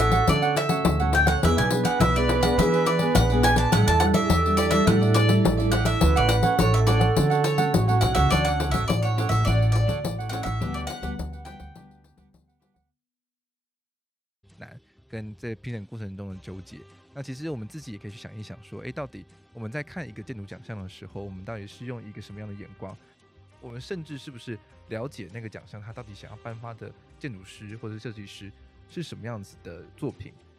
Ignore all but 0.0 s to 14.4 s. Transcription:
Already playing: A1 A2 F#4 A4
0.00 D4 A4 C#5 E5 F#5
0.12 A3 C#4 F#4 A4 C#5 F#5, pandeiro
0.28 D3 A3 C#4 D4 F#4 A4 C#5 D5 F#5, pandeiro
0.42 A4 C#5 F#5, pandeiro
0.56 E5, muted cavaquinho stroke, pandeiro
0.69 A3 C#4 F#4 A4 C#5 F#5, pandeiro
0.85 D2 A2, pandeiro
1.00 A3 C#4 F#4 A4 C#5 F#5, pandeiro
1.12 D4 A4 C#5 F#5 G5, pandeiro
1.26 A4 C#5 F#5, pandeiro
1.37 C#5
1.42 E2 E3 B3 D4 E4 G#4 B4 D5 E5, pandeiro
1.57 B1 G#4 B4 D5 G#5, pandeiro
1.70 B3 D4 G#4, muted cavaquinho stroke, pandeiro
1.83 G#4 B4 D5 F#5, pandeiro
1.99 B1 B2 E4 G#4 B4 D5 E5, pandeiro
2.16 B3 D4 G#4 D5, pandeiro
2.27 E4 G#4 B4 D5, pandeiro
2.41 B3 D4 G#4 B4 D5 F#5, pandeiro
2.58 E3 B3 D4 E4 G#4 B4 D5 E5, pandeiro
2.72 G#4 B4 D5, pandeiro
2.85 D5, muted cavaquinho stroke, pandeiro
2.99 B3 D4 G#4 B4 D5, pandeiro
3.15 A#1 F#5, pandeiro
3.30 B3 D4 G#4 B4 D5, pandeiro
3.43 E4 G#4 B4 D5 G#5, pandeiro
3.56 G#4 B4 D5 A5, pandeiro
3.71 A1 A2 G3 D4 E4 G4 A4 D5 E5 F#5, pandeiro
3.87 E2 A4 D5 E5 A5, pandeiro
4.00 G3 D4 E4 F#5, muted cavaquinho stroke, pandeiro
4.13 A4 D5 E5, pandeiro
4.24 G#4
4.29 E2 E3 G4 A4 D5 E5, pandeiro
4.46 G3 D4 E4, pandeiro
4.57 G4 A4 D5 E5, pandeiro
4.70 G3 D4 E4 A4 D5 E5, pandeiro
4.86 A2 G3 D4 E4 G4 A4 D5 E5 F#5, pandeiro
5.01 A4 D5 E5, pandeiro
5.14 D5, muted cavaquinho stroke, pandeiro
5.28 G3 D4 E4 A4 D5 E5, pandeiro
5.45 A1 E3, pandeiro
5.57 G3 D4 E4 A4 D5 E5, pandeiro
5.72 G4 A4 D5 E5 F#5, pandeiro
5.85 A4 D5 E5, pandeiro
6.01 D2 D3 A3 C#4 D4 F#4 A4 B4 C#5 F#5, pandeiro
6.16 A1 A4 C#5 D5 F#5, pandeiro
6.29 F#5, muted cavaquinho stroke, pandeiro
6.43 A3 C#4 F#4 A4 C#5 F#5, pandeiro
6.58 A1 A2 D4 A4 C#5 F#5, pandeiro
6.74 E5, pandeiro
6.86 A3 C#4 D4 F#4 A4 C#5 D5 F#5, pandeiro
6.99 A4 C#5 F#5, pandeiro
7.15 D3 A3 C#4 D4 F#4 A4 C#5 F#5, pandeiro
7.30 A4 C#5 F#5, pandeiro
7.44 C#5, muted cavaquinho stroke, pandeiro
7.58 A3 C#4 F#4 A4 C#5 F#5, pandeiro
7.74 A1 A2 F#4, pandeiro
7.88 A3 C#4 F#4 A4 C#5 F#5, pandeiro
8.01 B1 D4 A4 C#5 F#5, pandeiro
8.15 C#2 A3 C#4 F#4 A4 C#5 E5 F#5, pandeiro
8.30 D2 D3 D4 A4 C#5 D5 F#5, pandeiro
8.45 F#5, pandeiro
8.60 D4 A4 C#5 F#5, pandeiro
8.71 A1 A3 C#4 D4 F#4 A4 C#5 E5 F#5, pandeiro
8.88 A1 A2 D5, pandeiro
9.03 A4 C#5 F#5, pandeiro
9.16 A3 C#4 D4 F#4 A4 C#5 F#5, pandeiro
9.29 A1 A4 C#5 E5 F#5, pandeiro
9.45 A1 D3 A3 C#4 D4 F#4 A4 C#5 D5 F#5, pandeiro
9.62 pandeiro
9.72 D5, pandeiro
9.87 D2 A3 D4 F#4 A4 C#5 F#5, pandeiro
10.04 A1 A2, pandeiro
10.18 A4 C#5 F#5, pandeiro
10.29 A3 C#4 D4 F#4 A4 C#5 F#5, pandeiro
10.43 A1 A4 C#5 E5 F#5, pandeiro
10.60 D2 D3 G3 B3 D4 F#4 G4 B4 F#5, pandeiro
10.74 D5, pandeiro
10.87 D4 G4 B4 F#5, pandeiro
11.02 D2 G3 B3 D4 F#4 G4 B4 F#5, pandeiro
11.18 D2 D3, pandeiro
11.33 G4 B4 F#5, pandeiro
11.45 G3 B3 D4 F#4 G4 B4 F#5 G5, pandeiro
11.59 D2 G4 B4 F#5, pandeiro
11.75 D2 D3 G3 B3 D4 F#4 G4 B4, pandeiro
11.91 pandeiro
12.04 pandeiro
12.17 D2 G3 B3 D4 G4 B4 F#5, pandeiro
12.33 D2 D3, pandeiro
12.48 G4 B4 F#5, pandeiro
12.60 G3 B3 D4 F#4 G4 B4 F#5, pandeiro
12.74 D2 G4 B4 F#5, pandeiro

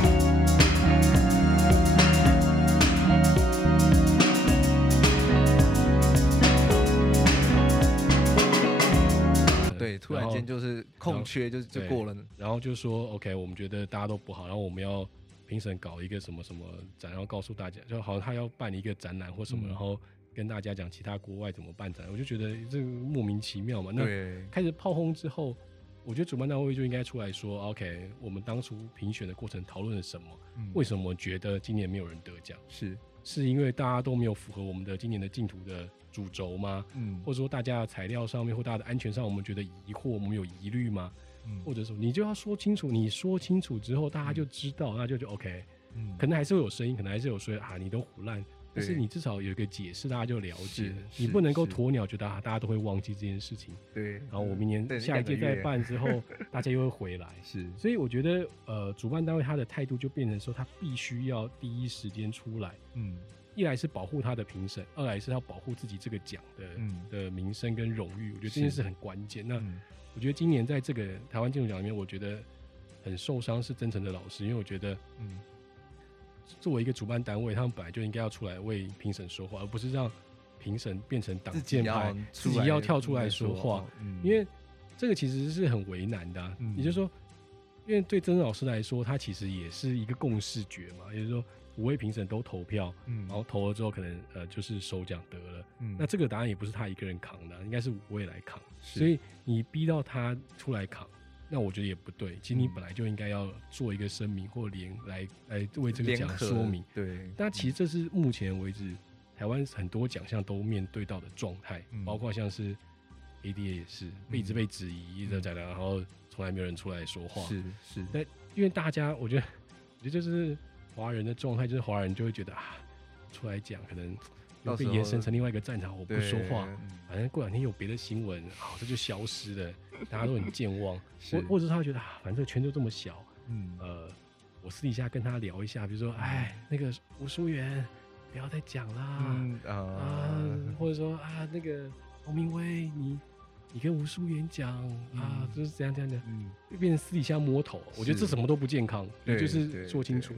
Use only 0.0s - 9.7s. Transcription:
Already playing: C#4
0.00 D#2 D#3 F#3 D#4 F#4 F5, kick
0.04 C#5 F5, cabasa
0.20 cabasa
0.47 cabasa
0.59 C#4, kick, snare, cabasa
0.75 cabasa
0.83 D#2 F#3 D#4
0.88 F4 C#5
1.03 cabasa
1.15 A#1 C#4, kick, cabasa
1.30 cabasa
1.42 D#2
1.59 cabasa
1.70 F#4, kick, cabasa
1.85 cabasa
1.96 F#3 D#4 F4 C#5, snare
2.13 cabasa
2.22 D#2 F#3 D#4, kick
2.26 C#4 C#5 F5, cabasa
2.41 cabasa
2.68 cabasa
2.81 C#4, kick, snare, cabasa
2.96 cabasa
3.05 F#3 D#4
3.10 D#2 C#5 F5
3.24 cabasa
3.36 F#4, kick, cabasa
3.53 cabasa
3.65 D#2
3.79 cabasa
3.92 C#4, kick, cabasa
4.07 cabasa
4.18 C#3 B3 D#4 F#4 C#5, snare
4.35 cabasa
4.44 C#2 B3 C#4 D#4, kick, cabasa
4.49 F#4 C#5
4.63 cabasa
4.91 cabasa
5.03 G#4, kick, snare, cabasa
5.19 cabasa
5.28 C#2 B3 D#4
5.33 F#4 C#5
5.46 cabasa
5.59 G#1 C#4, kick, cabasa
5.75 cabasa
5.87 C#2
6.02 cabasa
6.15 C#4, kick, cabasa
6.31 cabasa
6.41 B3 C#4 D#4 F#4 C#5, snare
6.57 cabasa
6.67 C#2 B3 D#4 G#4, kick, cabasa
6.72 F#4 C#5
6.86 cabasa
7.14 cabasa
7.26 C#4, kick, snare, cabasa
7.42 cabasa
7.50 C#2 B3 D#4
7.55 F#4 C#5
7.69 cabasa
7.81 C#4, kick, cabasa
7.98 cabasa
8.09 C#2, cross-stick
8.26 cabasa
8.36 G#4, cross-stick, cabasa
8.52 cross-stick, cabasa
8.62 B3 D#4 F#4 C#5
8.80 cross-stick, cabasa
8.89 D#2 D#3 F#3 C#4 D#4 F5, kick
8.94 F4 C#5, cabasa
9.09 cabasa
9.35 cabasa
9.47 F#4, kick, snare, cabasa
9.64 cabasa

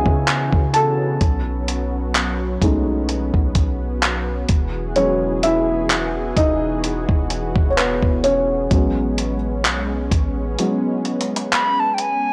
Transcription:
Already playing: C#3 E3 F#3 B3 C#4 D#4 E4 F#4 G#4 D#5 E5 G#5
0.06 C#3, kick
0.27 clap, closed hi-hat
0.53 C#3, kick
0.74 A4 A5, closed hi-hat
1.21 B1 F#3, kick, closed hi-hat
1.68 closed hi-hat
2.15 clap, closed hi-hat
2.62 B1 G#3 A3 C#4 D#4, kick, closed hi-hat
3.09 closed hi-hat
3.34 B1, kick
3.55 kick, closed hi-hat
4.02 clap, closed hi-hat
4.49 E1 E3 F#4 G#4, kick, closed hi-hat
4.96 F#3 G#3 C#4 F#4 C#5, closed hi-hat
5.43 E4 E5, closed hi-hat
5.90 clap, closed hi-hat
6.37 E1 D#4 D#5, kick, closed hi-hat
6.84 closed hi-hat
7.09 E1, kick
7.30 closed hi-hat
7.56 E1, kick
7.70 C#5
7.77 B3 B4, clap, closed hi-hat
8.03 E1, kick
8.24 C#4 C#5, closed hi-hat
8.71 A1 F#3 G#3 B3 C#4, kick, closed hi-hat
9.18 closed hi-hat
9.65 B1, clap, closed hi-hat
10.11 A1, kick, closed hi-hat
10.59 F#3 G#3 B3 C#4, closed hi-hat
11.05 closed hi-hat
11.21 closed hi-hat
11.36 closed hi-hat
11.52 B5, clap, closed hi-hat
11.80 A5
11.94 G5
11.98 G#5, closed hi-hat

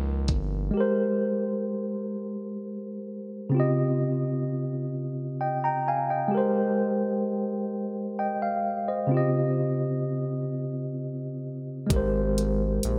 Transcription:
Already playing: C#2 A#4
0.28 G1, kick, closed hi-hat
0.71 G#3 G4
0.77 A#4 C5
3.50 C#3 C4
3.55 F4 G4
3.60 D#5
5.41 D#5 G5
5.64 G5 A#5
5.88 F5 G#5
6.10 D#5 G5
6.28 G#3 G4
6.35 A#4 C5
8.19 D#5 G5
8.42 F5
8.88 C5 D#5
9.07 C#3 C4
9.11 F4 G4
9.17 D#5
11.87 G#3 G4, kick
11.91 G#1 A#4, closed hi-hat
11.96 C5
12.38 closed hi-hat
12.83 A#1, closed hi-hat

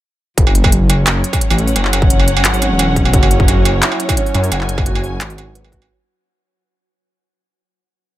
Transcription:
0.37 F#1 F#3, kick, closed hi-hat
0.47 struck metal
0.55 closed hi-hat
0.64 kick, struck metal
0.70 C#4, closed hi-hat
0.88 C#5, closed hi-hat, struck metal
1.07 F#1, clap, closed hi-hat, struck metal
1.24 closed hi-hat
1.33 kick, open hi-hat, struck metal
1.41 closed hi-hat
1.46 F#5
1.50 A1, open hi-hat, struck metal
1.58 closed hi-hat
1.67 open hi-hat
1.76 F#1, closed hi-hat, struck metal
1.85 clap
1.93 closed hi-hat, struck metal
2.02 kick
2.10 closed hi-hat
2.20 struck metal
2.28 closed hi-hat
2.37 struck metal
2.45 G#1, clap, closed hi-hat
2.54 open hi-hat
2.62 closed hi-hat, struck metal
2.71 E1
2.79 closed hi-hat, struck metal
2.96 kick, closed hi-hat
3.05 struck metal
3.14 F#1 F#4, kick, closed hi-hat
3.23 struck metal
3.31 closed hi-hat
3.40 kick
3.48 F#4, closed hi-hat, struck metal
3.65 closed hi-hat, struck metal
3.83 E4, clap, closed hi-hat
3.92 struck metal
4.00 closed hi-hat
4.09 kick, open hi-hat, struck metal
4.17 C#4 G#5, closed hi-hat
4.26 open hi-hat
4.34 F#2, closed hi-hat, struck metal
4.44 open hi-hat
4.52 F#1 F#5, closed hi-hat, struck metal
4.61 clap
4.69 closed hi-hat
4.78 kick, struck metal
4.86 F#4, closed hi-hat
4.95 struck metal
5.04 open hi-hat
5.21 G#1, clap, closed hi-hat, struck metal
5.30 open hi-hat
5.38 F#4, closed hi-hat, struck metal
5.55 B4, closed hi-hat
5.64 struck metal
5.72 F#4, kick, closed hi-hat
5.82 struck metal

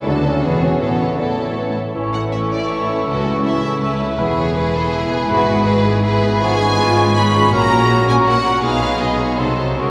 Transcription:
Already playing: A4
0.06 D2 D3 F#3 D4 F#4 A4 D5
0.24 F#3 C#4 F#4 A4 D5
0.43 E1 E2 E3 F#3 B3 F#4 G#4 C#5
0.61 F#3 C#4 F#4 G#4 C#5
0.80 A1 A2 E3 B3 E4 A4 C#5
0.99 E3 C#4 A4 C#5
1.18 E3 A3 E4 A4 C#5 D5
1.37 E3 A4 C#5
1.56 E3 B4 C#5
1.75 E3 A4 C#5
1.94 A1 A2 E3 C#4 E4 A4 C#6
2.13 E3 A3 C#4 F#5
2.32 C#4 E4 E5
2.51 A3 C#4 C#5 D5
2.70 C#4 E4 C#5 E5
2.88 A3 C#4 C#5
3.07 C#2 C#3 E3 C#4 E4 F#4 A4
3.25 A3 C#4
3.44 C#4 E4 E5
3.63 A3 C#4 C#5
3.82 C#4 E4 B4 E5
4.00 A3 C#4 C#5
4.18 E1 E2 E3 G#3 B3 E4 G#4 B4 B5
4.37 B3 G#4 C#5
4.56 G#3 E4 G#4 B4
4.74 B3 G#4 A4 E5
4.92 G#3 E4 G#4 B5
5.10 B3 G#4 E5
5.28 G#1 G#2 E3 G#3 B3 E4 F#4 B4
5.47 G#3 B3 G#4
5.65 G#3 E4 G#4 B4
5.84 B3 G#4 B4
6.02 G#3 E4 G#4 B4 E5
6.22 B3 G#4 B4
6.40 G#2 F3 G#3 B3 F4 G#4 B4 G#5 C#6
6.59 G#3 C#4 G#4
6.77 B3 F4
6.96 C#4 G#4 C#5
7.15 B3 D#4 F4 F5 B5
7.33 C#4 G#4 C#5
7.52 A#1 A#2 F#3 A#3 C#4 F#4 A#4 A#5
7.70 A#3 C#4 A#4
7.89 A#3 F#4
8.08 C#4 A#4 C#5 G#5
8.25 A#3 F#4 F#5
8.44 C#4 A#4 C#5
8.62 B1 B2 G#3 B3 D#4 G#4 F5 B5
8.81 B3 D#4 B4
9.00 G#3 B3 D#4 G#4 D#5 B5
9.19 D#4 B4 C#5 D#5
9.37 C2 C3 F#3 C4 D#4 F#4 A4 C5 C6
9.58 D#4 F#4 A4
9.76 C#2 C#3 F#3 G#3 C#4 F#4 G#4 A#4 C#6

